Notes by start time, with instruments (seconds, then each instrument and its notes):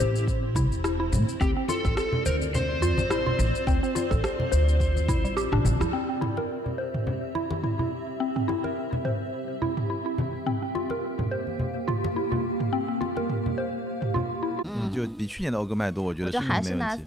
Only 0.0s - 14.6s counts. Already playing: ambient pad C4 E4 C5, electric slide guitar G4
0.00 upright bass A1, synth pluck C5, shaker
0.16 shaker
0.27 kick, shaker
0.55 upright bass C2, synth pluck E4, kick, low conga, shaker
0.72 upright bass E1, shaker
0.84 synth pluck E4, cross-stick, shaker
1.00 synth pluck E4
1.12 upright bass A2, high conga, low conga, shaker
1.29 shaker
1.41 upright bass D2, synth pluck C4, ambient pad C4 F4 D5, electric slide guitar G4, kick, shaker
1.57 synth pluck C4
1.69 synth pluck F4, electric slide guitar A4, muted conga, shaker
1.85 upright bass A1, synth pluck A4, kick, muted conga, shaker
1.97 electric slide guitar A4, cross-stick, shaker
2.13 low conga
2.26 upright bass D2, electric slide guitar A#4, synth pluck C5, shaker
2.41 high conga, shaker
2.55 electric slide guitar C5, low conga, shaker
2.82 upright bass F2, synth pluck F4, muted conga, shaker
2.98 upright bass A1, muted conga, high conga, shaker
3.10 synth pluck E4, cross-stick, shaker
3.26 synth pluck F4, low conga
3.39 upright bass A1, shaker
3.55 shaker
3.67 upright bass D2, synth pluck C4, kick, shaker
3.83 synth pluck C4, shaker
3.95 synth pluck F4, muted conga, shaker
4.11 upright bass A1, synth pluck A4, kick, muted conga, shaker
4.24 cross-stick, shaker
4.40 muted conga, low conga
4.52 upright bass D2, synth pluck C5, shaker
4.69 shaker
4.80 kick, shaker
4.96 high conga, shaker
5.08 upright bass F2, synth pluck E4, kick, low conga, shaker
5.24 upright bass A1, synth pluck G3, shaker
5.37 synth pluck G4, cross-stick, shaker
5.52 upright bass A1, synth pluck D4, cross-stick
5.64 upright bass A1, high conga, low conga, shaker
5.80 upright bass F2, synth pluck E4, cross-stick, shaker
5.93 synth pluck C4, ambient pad C4 G4 E5
6.09 synth pluck C4
6.21 synth pluck E4, mid tom, muted conga
6.37 synth pluck A#4, muted conga
6.66 low conga
6.78 synth pluck C5
6.94 mid tom, high conga
7.07 low conga
7.35 synth pluck E4, muted conga
7.51 muted conga, high conga
7.63 synth pluck E4, mid tom
7.79 synth pluck E4, low conga
8.20 synth pluck C4
8.36 synth pluck C4, mid tom
8.48 synth pluck E4, muted conga
8.64 synth pluck A#4, muted conga
8.93 low conga
9.05 synth pluck C5, mid tom
9.62 synth pluck E4, low conga
9.77 mid tom
9.90 synth pluck E4
10.06 synth pluck E4
10.18 high conga, low conga
10.46 ambient pad A#3 F5, synth pluck C4, mid tom
10.62 synth pluck C4
10.75 synth pluck F4, muted conga
10.90 synth pluck A#4, muted conga
11.19 mid tom, low conga
11.31 synth pluck C5
11.47 high conga
11.59 low conga
11.88 synth pluck F4, mid tom, muted conga
12.04 muted conga, high conga
12.16 synth pluck E4
12.32 synth pluck F4, low conga
12.60 mid tom
12.73 synth pluck C4
12.88 synth pluck C4
13.01 synth pluck F4, muted conga
13.17 synth pluck A#4, muted conga
13.30 mid tom
13.46 low conga
13.58 synth pluck C5
14.02 mid tom
14.14 synth pluck F4, low conga
14.43 synth pluck E4
14.59 synth pluck F4